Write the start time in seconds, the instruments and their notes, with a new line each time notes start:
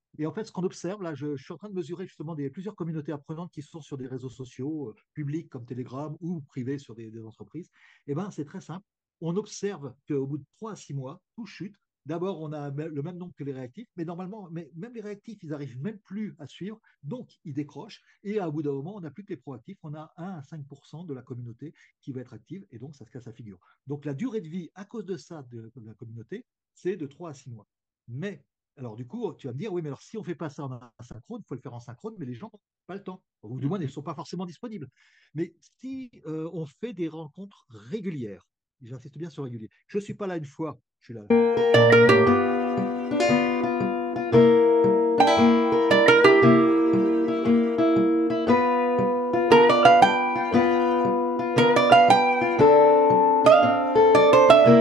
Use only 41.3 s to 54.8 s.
Already playing: steel-string acoustic guitar G2 A#3 A#4, resonator guitar played with a steel bar G5
41.57 steel-string acoustic guitar A#4
41.74 steel-string acoustic guitar A#2, resonator guitar played with a steel bar D5
41.92 resonator guitar played with a steel bar A#4
42.07 steel-string acoustic guitar A2, resonator guitar played with a steel bar G4
42.26 steel-string acoustic guitar G2 B3 F4
42.77 steel-string acoustic guitar G3
43.11 steel-string acoustic guitar D4
43.20 steel-string acoustic guitar F4
43.29 steel-string acoustic guitar D3 B3
43.63 steel-string acoustic guitar F4
43.80 steel-string acoustic guitar G3
44.16 steel-string acoustic guitar F4
44.32 steel-string acoustic guitar C3 A#3 E4 A#4
44.84 steel-string acoustic guitar G3
45.18 steel-string acoustic guitar D4, resonator guitar played with a steel bar G5
45.27 steel-string acoustic guitar E4
45.37 steel-string acoustic guitar G2 A#3
45.72 steel-string acoustic guitar A#4
45.90 steel-string acoustic guitar G3, resonator guitar played with a steel bar D5
46.08 resonator guitar played with a steel bar A#4
46.24 steel-string acoustic guitar E4, resonator guitar played with a steel bar G4
46.42 steel-string acoustic guitar C3 A#3 E4
46.93 steel-string acoustic guitar G3
47.28 steel-string acoustic guitar E4
47.45 steel-string acoustic guitar G2 A#3
47.78 steel-string acoustic guitar E4
47.96 steel-string acoustic guitar G3
48.30 steel-string acoustic guitar E4
48.47 steel-string acoustic guitar G2 B3 F4 B4
48.99 steel-string acoustic guitar G3
49.33 steel-string acoustic guitar F4
49.50 steel-string acoustic guitar D3 B3, resonator guitar played with a steel bar A#4
49.69 resonator guitar played with a steel bar D5
49.85 steel-string acoustic guitar B4, resonator guitar played with a steel bar F5
50.02 steel-string acoustic guitar G3, resonator guitar played with a steel bar G5
50.35 steel-string acoustic guitar F4
50.52 steel-string acoustic guitar G2 B3 F4 B4
51.05 steel-string acoustic guitar G3
51.39 steel-string acoustic guitar F4
51.56 steel-string acoustic guitar D3 B3, resonator guitar played with a steel bar A#4
51.76 resonator guitar played with a steel bar D5
51.91 steel-string acoustic guitar B4, resonator guitar played with a steel bar F5
52.08 steel-string acoustic guitar G3, resonator guitar played with a steel bar G5
52.41 steel-string acoustic guitar F4
52.59 steel-string acoustic guitar D3 C4 D4 A4
53.10 steel-string acoustic guitar F#3
53.44 steel-string acoustic guitar D4, resonator guitar played with a steel bar F5
53.62 steel-string acoustic guitar A2 C4
53.95 steel-string acoustic guitar A4
54.14 steel-string acoustic guitar F#3, resonator guitar played with a steel bar D5
54.33 resonator guitar played with a steel bar C5
54.48 steel-string acoustic guitar D4, resonator guitar played with a steel bar E5
54.65 steel-string acoustic guitar C3 A#3 E4 A#4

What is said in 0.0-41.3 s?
Et en fait, ce qu'on observe, là, je, suis en train de mesurer justement des, plusieurs communautés apprenantes qui sont sur des réseaux sociaux euh, publics comme Telegram ou privés sur des, entreprises. Eh ben, c'est très simple. On observe qu'au bout de 3 à 6 mois, tout chute. D'abord, on a le même nombre que les réactifs, mais normalement, mais même les réactifs, ils n'arrivent même plus à suivre, donc ils décrochent. Et à bout d'un moment, on n'a plus que les proactifs, on a 1 à 5% de la communauté qui va être active, et donc ça se casse la figure. Donc la durée de vie à cause de ça de, de la communauté, c'est de 3 à 6 mois. Mais alors, du coup, tu vas me dire, oui, mais alors si on ne fait pas ça en asynchrone, il faut le faire en synchrone, mais les gens n'ont pas le temps, ou du moins, ils ne sont pas forcément disponibles. Mais si euh, on fait des rencontres régulières, j'insiste bien sur régulier, je ne suis pas là une fois, je suis là la